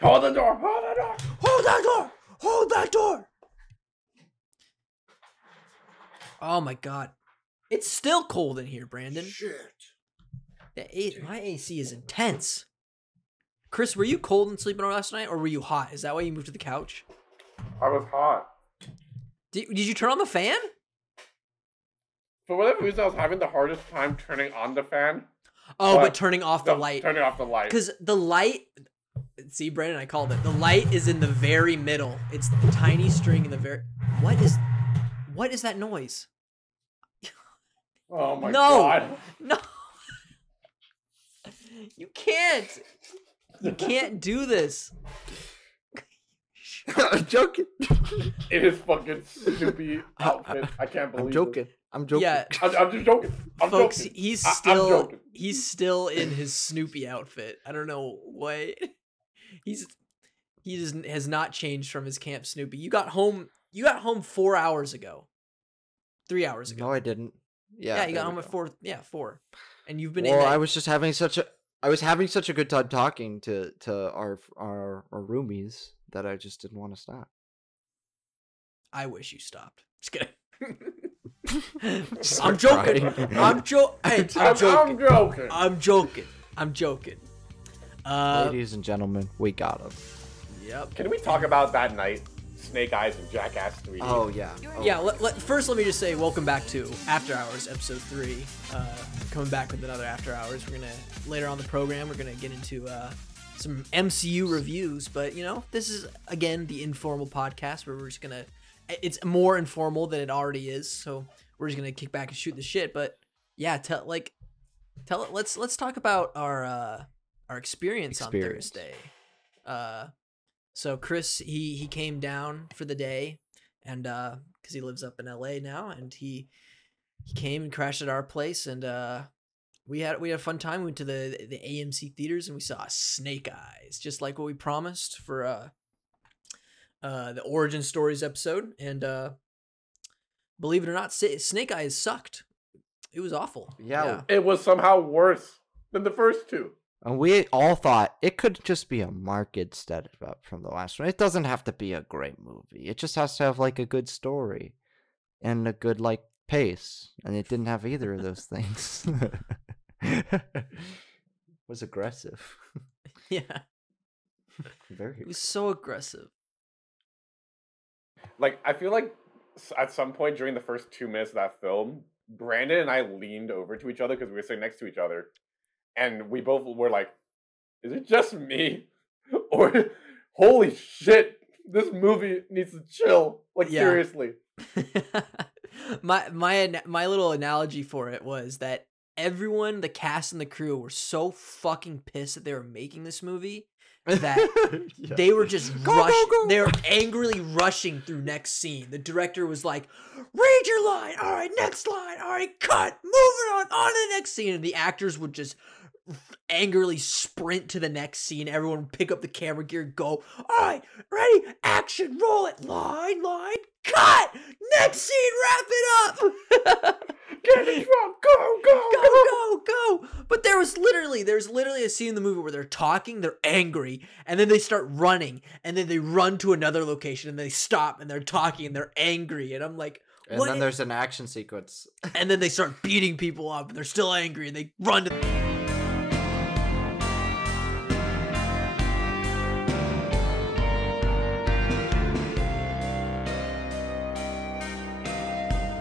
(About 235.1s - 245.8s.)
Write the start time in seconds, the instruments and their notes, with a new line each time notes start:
Already playing: clean electric guitar D#3 G3 A#3 D4, pedal steel guitar A#3, overdriven electric guitar D4, vibraphone A4
235.21 fingered electric bass F1, clean electric guitar F2, overdriven electric guitar D#4, vibraphone C5, pedal steel guitar F5 C6, kick, closed hi-hat
235.67 fingered electric bass F1, clean electric guitar F4, vibraphone D5, closed hi-hat
236.10 fingered electric bass F1, clean electric guitar A#3, overdriven electric guitar F4, vibraphone C5, snare, closed hi-hat
236.56 fingered electric bass F1, clean electric guitar F3, vibraphone D#5, kick, closed hi-hat
237.00 fingered electric bass F1, clean electric guitar A#3, overdriven electric guitar G4, pedal steel guitar D6, closed hi-hat
237.44 fingered electric bass F1, clean electric guitar C4, closed hi-hat
237.89 fingered electric bass F1, clean electric guitar F4, vibraphone D#5, snare, closed hi-hat
238.33 fingered electric bass F1, clean electric guitar C4, overdriven electric guitar F4, closed hi-hat
238.78 fingered electric bass G1, clean electric guitar G2, pedal steel guitar F4 G5, overdriven electric guitar G4, kick, closed hi-hat
239.22 fingered electric bass G1, clean electric guitar G4, vibraphone C5, closed hi-hat
239.67 fingered electric bass D2, clean electric guitar A#3, vibraphone D5, snare, closed hi-hat
240.11 fingered electric bass G1, clean electric guitar G3, overdriven electric guitar A4, vibraphone D#5, kick, closed hi-hat
240.56 fingered electric bass G1, clean electric guitar A#3, overdriven electric guitar A#4, vibraphone D5, pedal steel guitar C6, kick
241.01 fingered electric bass G1, clean electric guitar D4, kick
241.46 fingered electric bass G1, overdriven electric guitar F4, clean electric guitar G4, vibraphone A#4, kick
241.70 snare
241.92 fingered electric bass D2, clean electric guitar D4, vibraphone A4, kick
242.14 snare
242.37 clean electric guitar C2, fingered electric bass C2, vibraphone C5, overdriven electric guitar F5, kick, closed hi-hat
242.81 clean electric guitar G2, vibraphone D5, closed hi-hat
243.26 clean electric guitar C3, vibraphone C5, overdriven electric guitar D#5, cross-stick, closed hi-hat
243.71 clean electric guitar G2, vibraphone D#5, closed hi-hat
244.16 clean electric guitar G3, overdriven electric guitar G5, closed hi-hat
244.60 clean electric guitar D#4, closed hi-hat
245.05 clean electric guitar C3, vibraphone D#5, overdriven electric guitar F5, cross-stick, closed hi-hat
245.51 clean electric guitar D#4, kick, closed hi-hat